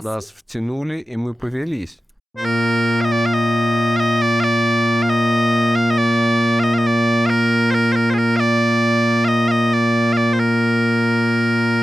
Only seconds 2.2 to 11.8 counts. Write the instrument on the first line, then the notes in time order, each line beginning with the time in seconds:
bagpipes
2.37 A#2 A#3 C5
2.45 A#4
3.01 D#5 F5
3.12 D5
3.26 F5
3.34 D#5
3.97 D#5 F5
4.22 D5
4.40 D5 F5
5.03 F5
5.10 D#5
5.76 F5
5.91 D#5
5.98 D5
6.60 F5
6.64 D#5
6.74 F5
6.78 D#5
6.87 D5
7.26 A#4 F5
7.71 A#4 C5
7.92 A#4 C5
8.10 G#4 C5
8.18 A#4
8.36 D5 F5
9.25 D#5 F5
9.48 D#5 F5
9.73 D5
10.13 F5
10.17 D5
10.33 C5
10.40 A#4